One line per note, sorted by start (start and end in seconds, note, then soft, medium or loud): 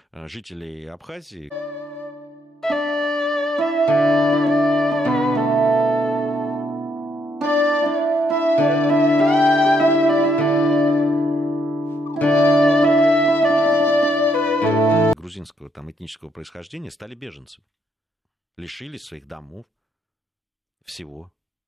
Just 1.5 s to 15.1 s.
1.50 2.69 D4 medium
1.50 2.00 E4 medium
1.50 2.05 D5 medium
1.50 2.09 D5 medium
2.63 2.74 E5 medium
2.70 3.87 D4 medium
2.70 3.63 D5 medium
3.58 4.32 E4 medium
3.58 3.92 E5 medium
3.88 5.65 D3 medium
3.88 4.46 D4 medium
3.88 4.48 D5 medium
4.32 7.80 E4 medium
4.47 4.91 D4 medium
4.47 5.09 D5 medium
4.91 7.41 D4 medium
5.05 6.82 B2 soft
5.05 9.18 B3 medium
5.05 5.39 B4 medium
5.35 9.79 A3 medium
5.35 6.54 A4 medium
7.41 7.85 D4 medium
7.41 7.97 D5 medium
7.41 7.98 D5 medium
7.82 8.30 E4 soft
7.86 8.60 D4 medium
8.30 8.89 E4 medium
8.30 8.61 E5 medium
8.30 8.58 E5 medium
8.58 10.37 D3 medium
8.58 10.40 D4 medium
8.58 8.70 D5 medium
8.58 8.91 D5 medium
8.68 8.77 B4 medium
8.75 8.94 D5 medium
8.89 9.80 E4 medium
8.89 9.22 E5 medium
8.89 9.23 E5 medium
9.19 9.64 G4 medium
9.19 9.81 G5 loud
9.19 9.83 G5 loud
9.64 12.78 G4 medium
9.80 9.87 E4 medium
9.80 10.11 E5 medium
9.87 9.94 E4 medium
9.94 10.02 E4 medium
10.03 10.10 E4 soft
10.09 10.18 E4 medium
10.09 10.26 D5 medium
10.09 10.32 D5 medium
10.18 10.25 E4 medium
10.24 12.16 E4 medium
10.24 10.42 E5 medium
10.34 10.42 E5 soft
10.38 12.20 D3 soft
10.38 12.23 D4 medium
10.38 11.01 D5 medium
12.06 12.12 B5 soft
12.06 12.08 D6 soft
12.13 12.82 E4 medium
12.13 12.18 G5 soft
12.13 12.15 A5 soft
12.18 14.02 D3 medium
12.18 12.22 E5 soft
12.23 13.42 D4 medium
12.23 12.65 D5 medium
12.23 12.86 D5 medium
12.67 12.85 D5 medium
12.82 13.27 E4 medium
12.82 13.45 E5 medium
12.82 13.46 E5 medium
13.28 15.13 E4 medium
13.42 13.49 D4 medium
13.42 14.36 D5 medium
13.50 13.57 D4 medium
13.58 13.65 D4 soft
13.65 13.71 D4 soft
13.72 13.79 D4 medium
13.80 13.87 D4 medium
13.87 14.02 D4 medium
14.02 15.13 D4 medium
14.34 14.63 B4 medium
14.34 14.67 B4 medium
14.62 15.13 A2 soft
14.62 15.13 A3 medium
14.62 14.72 A4 medium
14.62 15.13 A4 medium
14.71 14.80 G4 medium
14.79 15.13 A4 medium
14.91 15.13 E3 soft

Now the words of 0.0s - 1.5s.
а, жителей Абхазии,